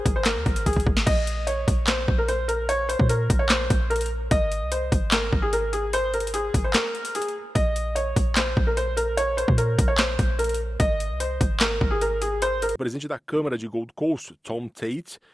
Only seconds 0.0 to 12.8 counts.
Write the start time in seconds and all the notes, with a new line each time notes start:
Already playing: G#4
0.06 G#1, kick, closed hi-hat
0.16 C5
0.25 A#4, snare, clap, closed hi-hat
0.36 D#2
0.46 G#1, kick, closed hi-hat
0.56 closed hi-hat
0.66 G#1 G#4, kick, closed hi-hat
0.73 G#1, kick, closed hi-hat
0.80 closed hi-hat
0.87 G#1, kick
0.97 snare
1.06 A#1 D#5, kick, closed hi-hat, crash
1.27 closed hi-hat
1.47 C#5, closed hi-hat
1.68 A#1, kick, closed hi-hat
1.87 C5, snare, clap, closed hi-hat
2.08 A#1, kick
2.18 A#4
2.28 C5, closed hi-hat
2.48 A#4, closed hi-hat
2.69 C#5, closed hi-hat
2.89 C5, closed hi-hat
2.99 A#2, kick
3.09 A#4, closed hi-hat
3.30 A#1, kick, closed hi-hat
3.39 C#5
3.49 C5, snare, clap, closed hi-hat
3.70 A#1, kick, closed hi-hat
3.90 A#4, closed hi-hat
3.96 closed hi-hat
4.01 closed hi-hat
4.06 closed hi-hat
4.31 G#1 D#5, kick, closed hi-hat
4.52 closed hi-hat
4.62 C2
4.72 C5, closed hi-hat
4.92 G#1, kick, closed hi-hat
5.12 A#4, snare, clap, closed hi-hat
5.33 G#1, kick
5.42 G#4
5.53 A#4, closed hi-hat
5.73 G#4, closed hi-hat
5.93 C5, closed hi-hat
6.14 A#4, closed hi-hat
6.20 closed hi-hat
6.27 closed hi-hat
6.34 G#4, closed hi-hat
6.54 G#1, kick, closed hi-hat
6.64 C5
6.74 A#4, snare, clap, closed hi-hat
6.95 closed hi-hat
7.05 closed hi-hat
7.15 G#4, closed hi-hat
7.22 closed hi-hat
7.28 closed hi-hat
7.55 A#1 D#5, kick, closed hi-hat
7.76 closed hi-hat
7.95 C#5, closed hi-hat
8.16 A#1, kick, closed hi-hat
8.36 C5, snare, clap, closed hi-hat
8.57 A#1, kick
8.67 A#4
8.77 C5, closed hi-hat
8.97 A#4, closed hi-hat
9.17 C#5, closed hi-hat
9.37 C5, closed hi-hat
9.48 A#2, kick
9.58 A#4, closed hi-hat
9.79 A#1, kick, closed hi-hat
9.88 C#5
9.98 C5, snare, clap, closed hi-hat
10.19 A#1, kick, closed hi-hat
10.39 A#4, closed hi-hat
10.44 closed hi-hat
10.49 closed hi-hat
10.54 closed hi-hat
10.80 G#1 D#5, kick, closed hi-hat
11.00 closed hi-hat
11.10 C2
11.20 C5, closed hi-hat
11.41 G#1, kick, closed hi-hat
11.60 A#4, snare, clap, closed hi-hat
11.81 G#1, kick
11.91 G#4
12.01 A#4, closed hi-hat
12.22 G#4, closed hi-hat
12.42 C5, closed hi-hat
12.62 A#4, closed hi-hat
12.69 closed hi-hat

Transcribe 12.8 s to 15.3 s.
presidente da Câmara de Gold Coast, Tom Tate,